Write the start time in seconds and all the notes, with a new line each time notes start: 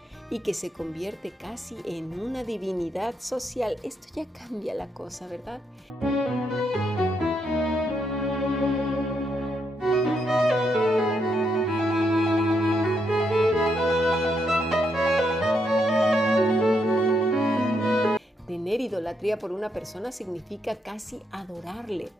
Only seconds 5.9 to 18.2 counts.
6.02 C#2 C#4
6.25 B2 B3
6.50 B2 B4
6.74 G#2 G#4
6.97 F#2 F#4
7.20 E2 E4
7.43 D#2 D#4
7.90 C#2 C#4
9.81 B2 F#4 F#5 B5
9.92 D#5 D#6
10.04 D#4 F#5 B5
10.15 D#5 D#6
10.27 D#5 F#5 B5
10.39 D#5 D#6
10.50 B4 F#5 B5
10.62 D#5 D#6
10.74 A2 A4 F#5 B5
10.85 D#5 A5
10.98 G#4 F#5 B5
11.09 D#5 A5
11.21 F#4 F#5 B5
11.32 D#5 A5
11.43 F#5 B5
11.55 D#5 A5
11.67 G#2 E4 G#5 B5
11.78 E5 G#5
11.90 G#5 B5
12.01 E5 G#5
12.13 G#5 B5
12.24 E5 G#5
12.36 G#5 B5
12.49 E5 G#5
12.60 G#5 B5
12.71 E5 G#5
12.83 F#4 G#5 B5
12.94 E5 G#5
13.07 G#4 G#5 B5
13.18 E5 G#5
13.30 A4 G#5 B5
13.42 E5 G#5
13.54 E2 G#4 E5 B5
13.66 G#5 E6
13.78 B4 E5 B5
13.90 G#5 E6
14.00 E5 B5
14.13 G#5 E6
14.24 E5 B5
14.36 G#5 E6
14.47 E5 B5
14.60 G#5 E6
14.71 D#5 E5 B5
14.83 G#5 E6
14.94 C#5 E5 B5
15.06 G#5 E6
15.18 B4 E5 B5
15.30 G#5 E6
15.42 A2 C#5 D#5 A5
15.55 F#5 C#6
15.65 C#5 A5
15.78 F#5 C#6
15.89 C#5 D#5 A5
16.02 F#5 C#6
16.13 C#5 A5
16.25 F#5 C#6
16.37 F#4 C#5 A5
16.49 F#5 C#6
16.61 A4 C#5 A5
16.73 F#5 C#6
16.85 F#4 C#5 A5
16.97 F#5 C#6
17.09 C#5 A5
17.21 F#5 C#6
17.32 A2 C#4 D#5 B5
17.57 B3
17.80 B4 D#5 B5
18.04 G#4